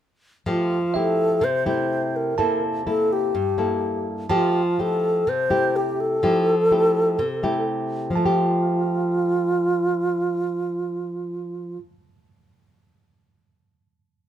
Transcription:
0.46 1.40 F3 medium
0.46 0.77 A3 medium
0.46 0.98 F4 medium
0.46 0.77 G4 medium
0.94 1.42 A3 soft
0.94 1.42 E4 medium
0.94 1.42 G4 medium
0.94 1.46 A4 medium
0.94 1.92 E5 medium
1.41 2.35 C3 medium
1.41 1.67 C5 loud
1.66 2.34 A3 medium
1.66 2.34 E4 medium
1.66 2.34 G4 medium
1.66 2.18 C5 medium
2.16 2.63 A#4 medium
2.38 3.32 C3 medium
2.38 2.82 A#3 medium
2.38 2.82 E4 medium
2.38 2.83 A4 medium
2.38 3.36 A5 soft
2.86 3.34 A#3 medium
2.86 3.34 E4 soft
2.86 3.34 A4 medium
2.86 3.14 A4 loud
3.13 4.07 G4 medium
3.35 4.28 G2 medium
3.58 4.26 A#3 medium
3.58 4.26 E4 medium
3.58 4.27 A4 medium
4.29 5.23 F3 medium
4.29 4.61 A3 medium
4.29 4.82 F4 medium
4.29 4.61 G4 medium
4.29 5.28 A5 soft
4.79 5.26 A3 soft
4.79 5.26 E4 soft
4.79 5.27 G4 medium
4.79 5.30 A4 loud
5.27 6.20 C3 medium
5.27 5.78 C5 loud
5.50 6.18 A3 medium
5.50 6.19 E4 medium
5.50 6.19 G4 medium
5.76 6.02 G4 medium
6.00 7.68 A4 loud
6.23 7.16 F3 medium
6.23 6.54 A3 medium
6.23 6.54 E4 medium
6.23 6.54 G4 medium
6.71 7.19 A3 soft
6.71 7.19 E4 soft
6.71 7.19 G4 medium
7.19 8.12 C3 medium
7.43 8.11 A3 medium
7.43 8.11 E4 medium
7.43 8.11 G4 medium
8.10 11.77 F3 medium
8.16 11.83 A3 medium
8.16 11.79 F4 medium
8.16 11.78 A5 soft
8.26 11.92 G4 medium

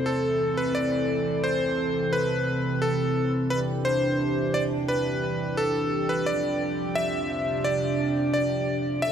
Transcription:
0.00 6.24 C3 medium
0.00 3.48 E3 medium
0.00 3.48 C4 medium
0.00 3.48 A4 medium
0.06 0.60 A4 medium
0.57 0.76 B4 medium
0.75 1.47 D5 loud
1.44 2.16 C5 medium
2.13 2.78 B4 medium
2.82 3.31 A4 medium
3.50 6.25 E3 medium
3.50 6.25 D4 medium
3.50 9.00 G4 medium
3.50 3.58 B4 loud
3.85 4.57 C5 loud
4.54 4.62 D5 loud
4.88 5.60 B4 loud
5.57 6.12 A4 medium
6.09 6.28 B4 medium
6.26 9.01 C3 medium
6.26 9.01 F3 medium
6.26 9.01 D4 medium
6.26 6.98 D5 loud
6.95 7.67 E5 loud
7.64 8.32 D5 loud
8.34 9.05 D5 loud
9.02 9.11 C3 medium
9.02 9.11 E3 medium
9.02 9.11 C4 medium
9.02 9.11 A4 loud
9.02 9.10 E5 loud

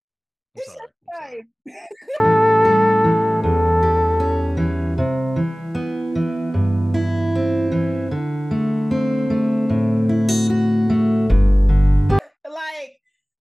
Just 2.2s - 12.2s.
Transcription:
2.20 3.42 A2 medium
2.20 2.65 G3 soft
2.20 4.19 C#4 soft
2.20 3.81 G4 soft
2.20 3.41 A4 medium
2.24 3.04 E3 soft
2.65 5.74 G3 medium
3.04 4.56 E3 soft
3.43 5.00 E2 medium
3.43 4.56 A4 medium
3.83 4.95 G4 soft
4.20 4.94 C#4 medium
4.57 4.93 E3 medium
4.98 5.38 C3 medium
5.36 6.14 E3 soft
5.75 8.07 B3 soft
6.15 7.70 E3 medium
6.54 8.07 G2 soft
6.94 8.13 E4 medium
7.35 8.09 C4 soft
7.72 8.07 E3 medium
8.11 11.68 D3 medium
8.51 9.29 A3 soft
8.91 11.25 C4 soft
9.30 10.88 A3 soft
9.69 11.30 A2 medium
10.09 10.28 E4 soft
10.29 10.49 F#4 soft
10.50 11.25 F#4 medium
10.90 11.25 A3 soft
11.29 11.97 G1 medium
11.29 12.19 G2 medium
11.69 12.19 D3 soft
12.09 12.19 G1 medium
12.09 12.19 B3 medium
12.09 12.19 G4 medium

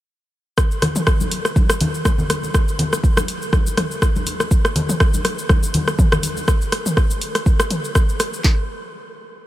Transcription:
0.58 kick loud
0.58 cross-stick loud
0.58 shaker medium
0.71 shaker medium
0.82 cross-stick medium
0.82 open hi-hat medium
0.82 low conga loud
0.82 shaker soft
0.96 mid tom medium
0.96 muted conga medium
0.96 shaker medium
1.07 kick loud
1.07 cross-stick loud
1.07 shaker medium
1.20 high conga medium
1.20 shaker medium
1.31 open hi-hat medium
1.31 muted conga soft
1.31 shaker medium
1.45 cross-stick medium
1.45 shaker medium
1.56 kick loud
1.56 high conga medium
1.56 shaker medium
1.70 cross-stick loud
1.70 muted conga soft
1.70 shaker loud
1.81 open hi-hat medium
1.81 high conga medium
1.81 low conga loud
1.81 shaker medium
1.94 shaker medium
2.05 kick loud
2.05 cross-stick loud
2.05 mid tom loud
2.05 muted conga soft
2.05 shaker medium
2.18 low conga loud
2.18 shaker medium
2.30 cross-stick medium
2.30 open hi-hat medium
2.30 high conga medium
2.30 shaker medium
2.43 muted conga medium
2.43 shaker medium
2.54 kick loud
2.54 cross-stick loud
2.54 shaker loud
2.68 shaker medium
2.79 open hi-hat medium
2.79 low conga loud
2.79 shaker medium
2.93 cross-stick medium
2.93 muted conga medium
2.93 shaker loud
3.04 kick loud
3.04 shaker medium
3.17 cross-stick loud
3.17 high conga loud
3.17 shaker loud
3.28 open hi-hat medium
3.28 shaker medium
3.42 shaker medium
3.53 kick loud
3.53 cross-stick medium
3.53 high conga loud
3.53 shaker medium
3.67 muted conga soft
3.67 shaker medium
3.77 cross-stick medium
3.77 open hi-hat medium
3.77 mid tom medium
3.77 high conga medium
3.77 shaker medium
3.91 shaker medium
4.02 kick loud
4.02 cross-stick loud
4.02 muted conga soft
4.02 shaker loud
4.16 high conga medium
4.16 shaker medium
4.27 open hi-hat medium
4.27 high conga medium
4.27 shaker medium
4.40 cross-stick medium
4.40 muted conga medium
4.40 shaker medium
4.51 kick loud
4.51 shaker loud
4.65 cross-stick medium
4.65 shaker medium
4.76 open hi-hat medium
4.76 low conga loud
4.76 shaker medium
4.89 mid tom medium
4.89 muted conga medium
4.89 shaker loud
5.00 kick loud
5.00 cross-stick loud
5.00 shaker medium
5.14 high conga medium
5.14 shaker loud
5.25 cross-stick medium
5.25 open hi-hat medium
5.25 muted conga soft
5.25 shaker medium
5.38 shaker medium
5.49 kick loud
5.49 cross-stick medium
5.49 high conga loud
5.49 shaker medium
5.63 muted conga medium
5.63 shaker medium
5.74 open hi-hat medium
5.74 high conga medium
5.74 low conga loud
5.74 shaker medium
5.88 cross-stick medium
5.88 shaker medium
5.99 kick loud
5.99 mid tom medium
5.99 muted conga soft
5.99 shaker loud
6.12 cross-stick loud
6.12 low conga medium
6.12 shaker medium
6.23 open hi-hat medium
6.23 high conga medium
6.23 shaker loud
6.37 muted conga soft
6.37 shaker medium
6.48 kick loud
6.48 cross-stick medium
6.48 shaker loud
6.61 shaker medium
6.72 cross-stick medium
6.72 open hi-hat medium
6.72 shaker medium
6.86 mid tom medium
6.86 shaker loud
6.97 kick loud
6.97 cross-stick medium
6.97 shaker medium
7.11 shaker loud
7.21 open hi-hat medium
7.21 shaker medium
7.35 cross-stick medium
7.35 open hi-hat soft
7.35 shaker medium
7.46 kick loud
7.46 shaker medium
7.60 cross-stick loud
7.60 shaker loud
7.71 open hi-hat medium
7.71 mid tom medium
7.71 shaker medium
7.84 shaker medium
7.95 kick loud
7.95 cross-stick medium
7.95 shaker loud
8.09 shaker medium
8.20 cross-stick medium
8.20 open hi-hat medium
8.20 shaker medium
8.34 shaker medium
8.44 kick loud
8.44 snare loud
8.44 clap medium

